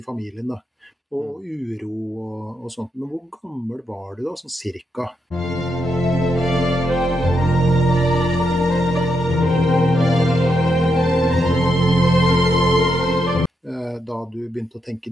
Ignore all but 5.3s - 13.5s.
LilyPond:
<<
  \new Staff \with { instrumentName = "Violin section" } { \time 4/4 \key f \major \tempo 4 = 117 f''4 e''4 f''4 \tuplet 3/2 { g''4 a''8 } | bes''1 | g''4 f''4 g''4 \tuplet 3/2 { a''4 bes''8 } | c'''1 | }
  \new Staff \with { instrumentName = "Viola section" } { \time 4/4 \key f \major r2 d''4 c''4 | bes'4 d''4 bes'8 c''8 d''8 bes'8 | c''4 d''8 c''4. c''4 | a'4 c''8 bes'8 a'8 bes'8 c''8 d''8 | }
  \new Staff \with { instrumentName = "Violin section" } { \time 4/4 \key f \major << { a'1 | bes'1~ | bes'1 | a'1 | } \\ { c'1 | d'1 | c'1~ | c'1 | } >> }
  \new Staff \with { instrumentName = "Harp" } { \time 4/4 \key f \major <f, c' a' c''>1 | <f, bes bes' d''>1 | <e, c' bes' c''>1 | <f, c' a' c''>1 | }
  \new Staff \with { instrumentName = "Cello section" } { \clef bass \time 4/4 \key f \major f,1~ | f,1 | e,1 | f,1 | }
  \new Staff \with { instrumentName = "Double bass section" } { \clef bass \time 4/4 \key f \major f,,1~ | f,,1 | e,,1 | f,,1 | }
>>